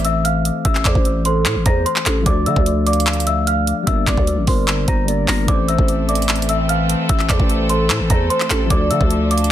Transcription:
Already playing: A1 E3 A3 C4 A4 C5 E5
0.05 E5 E6, closed hi-hat
0.25 F5 F6, closed hi-hat
0.45 closed hi-hat
0.65 A1 E5 E6, kick, closed hi-hat
0.75 clap
0.85 E2 C5 D5 D6, kick, clap, closed hi-hat
0.95 A1, kick
1.05 closed hi-hat
1.25 A4 C5 C6, closed hi-hat
1.46 A2, clap, closed hi-hat
1.56 A1
1.66 E2 C5 A#5 A#6, kick, closed hi-hat
1.86 C5 C6, closed hi-hat
1.96 clap
2.06 A1 A4, clap, closed hi-hat
2.21 F3 A3
2.26 D2 D4 A4 D5 D6, kick, closed hi-hat
2.30 D5
2.46 D3 E5 E6, closed hi-hat
2.56 D2, kick
2.66 closed hi-hat
2.86 D5 F5 D6, closed hi-hat
2.93 closed hi-hat
3.00 closed hi-hat
3.07 clap, closed hi-hat
3.13 closed hi-hat
3.20 closed hi-hat
3.27 E5 E6, closed hi-hat
3.47 F5 F6, closed hi-hat
3.67 closed hi-hat
3.83 G3 A#3 E6
3.87 G1 D4 A#4 E5, kick, closed hi-hat
3.93 D5
4.07 G1 D5 D6, kick, clap, closed hi-hat
4.17 D2, kick
4.27 closed hi-hat
4.38 A1
4.47 G1 A#4 C5 C6, kick, open hi-hat
4.68 clap, closed hi-hat
4.87 G1 C5 A#5 A#6, kick, closed hi-hat
5.05 G3 A#3 D4 A#4 D5, closed hi-hat
5.10 D5
5.28 G1 A#4 A#5 A#6, clap, open hi-hat
5.44 E3 A3
5.48 A1 E3 A3 C4 A4 D5 D6, kick, closed hi-hat
5.53 C5
5.68 E5 E6, closed hi-hat
5.79 A1, kick
5.88 closed hi-hat
6.09 D5 E5 D6, closed hi-hat
6.15 closed hi-hat
6.22 closed hi-hat
6.29 clap, closed hi-hat
6.36 closed hi-hat
6.42 closed hi-hat
6.49 E5 E6, closed hi-hat
6.69 F5 F6, closed hi-hat
6.90 closed hi-hat
7.09 A1 E5 E6, kick, closed hi-hat
7.19 clap
7.29 E2 C5 D5 D6, kick, clap, closed hi-hat
7.40 A1, kick
7.49 closed hi-hat
7.69 A4 C5 C6, closed hi-hat
7.90 A2, clap, closed hi-hat
8.00 A1
8.10 E2 C5 A#5 A#6, kick, closed hi-hat
8.30 C5 C6, closed hi-hat
8.40 clap
8.50 A1 A4, clap, closed hi-hat
8.65 F3 A3
8.70 D2 F3 D4 A4 D5 D6, kick, closed hi-hat
8.75 D5
8.91 D3 E5 E6, closed hi-hat
9.01 D2, kick
9.11 closed hi-hat
9.31 D5 F5 D6, closed hi-hat
9.38 closed hi-hat
9.44 closed hi-hat

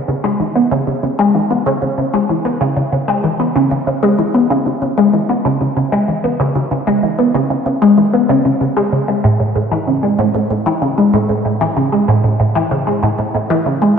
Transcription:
0.08 C#3
0.24 G#3
0.40 E3
0.56 B3
0.71 C#3
0.87 C#3
1.03 C#3
1.19 G#3
1.35 E3
1.51 B3
1.66 C#3
1.82 C#3
1.98 C#3
2.14 G#3
2.29 E3
2.45 B3
2.61 C#3
2.77 C#3
2.93 C#3
3.08 G#3
3.24 E3
3.40 B3
3.56 C#3
3.71 C#3
3.87 C#3
4.03 G#3
4.19 E3
4.34 B3
4.50 C#3
4.66 C#3
4.82 C#3
4.98 G#3
5.13 E3
5.29 B3
5.45 C#3
5.61 C#3
5.77 C#3
5.92 G#3
6.08 E3
6.24 B3
6.40 C#3
6.55 C#3
6.71 C#3
6.87 G#3
7.03 E3
7.19 B3
7.35 C#3
7.50 C#3
7.66 C#3
7.82 G#3
7.98 E3
8.13 B3
8.29 C#3
8.45 C#3
8.61 C#3
8.77 G#3
8.92 C#3
9.08 G#3
9.24 A2
9.40 A2
9.56 A2
9.72 E3
9.87 C#3
10.03 G#3
10.19 A2
10.35 A2
10.51 A2
10.66 E3
10.82 C#3
10.98 G#3
11.14 A2
11.29 A2
11.45 A2
11.61 E3
11.77 C#3
11.92 G#3
12.08 A2
12.24 A2
12.40 A2
12.55 E3
12.71 C#3
12.87 G#3
13.03 A2
13.19 A2
13.35 A2
13.50 E3
13.66 C#3
13.82 G#3

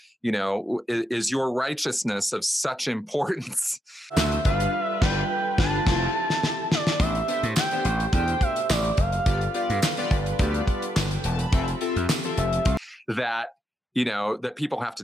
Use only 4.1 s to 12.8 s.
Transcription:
Already playing: D3 A3 C4 E4 F#4 E5
4.16 D2 A3 D4 F#4 C5, snare, clap, tambourine
4.32 closed hi-hat
4.44 G1 G3 D4 F4 A4 B4 F5, kick, closed hi-hat
4.60 closed hi-hat
4.84 E5
5.01 G1 G3 D4 F4 B4 G5, kick, snare, crash
5.58 G1 G3 D4 F4 B4 A5, kick, snare
5.86 F1 F3 A3 C4 E4 F4 G4 C5, kick, snare, crash
6.30 snare
6.43 snare
6.72 D5, snare
6.87 snare
7.00 A1 A3 B3 D4 G4 C5 E5, kick, closed hi-hat
7.15 closed hi-hat
7.28 B3 D4 G4 C5 E5, closed hi-hat
7.43 A2, closed hi-hat
7.56 G5, snare, clap, tambourine
7.71 B3 D4 G4 C5, closed hi-hat
7.85 A1, closed hi-hat
8.00 closed hi-hat
8.13 E2 B2 D4 G4 C5 G5, kick, closed hi-hat
8.28 closed hi-hat
8.41 E5, kick, closed hi-hat
8.56 closed hi-hat
8.69 A1 D5, snare, clap, tambourine
8.84 closed hi-hat
8.97 F#1 F5, kick, closed hi-hat
9.12 closed hi-hat
9.26 G1 G3 B3 D4 F4 G4 A4 B4 D5, kick, closed hi-hat
9.41 closed hi-hat
9.54 B3 F4 G4 D5, closed hi-hat
9.70 G2, closed hi-hat
9.82 snare, clap, tambourine
9.97 B3 F4 G4 D5, closed hi-hat
10.11 G1, kick, closed hi-hat
10.26 closed hi-hat
10.39 D2 B3 F4 G4 D5, kick, closed hi-hat
10.54 closed hi-hat
10.67 kick, closed hi-hat
10.82 closed hi-hat
10.96 G1, snare, clap, tambourine
11.11 G5, closed hi-hat
11.24 E1 A5, closed hi-hat
11.39 B5, closed hi-hat
11.52 F1 F3 C4 F4 G4 A4 E5, kick, closed hi-hat
11.68 closed hi-hat
11.81 C4 F4 A4 E5, closed hi-hat
11.96 F2, closed hi-hat
12.09 snare, clap, tambourine
12.23 C4 F4 A4 E5, closed hi-hat
12.37 F1 E5, closed hi-hat
12.53 closed hi-hat
12.65 C2 C4 F4 A4 F5, kick, closed hi-hat

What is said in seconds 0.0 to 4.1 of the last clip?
you know, is, your righteousness of such importance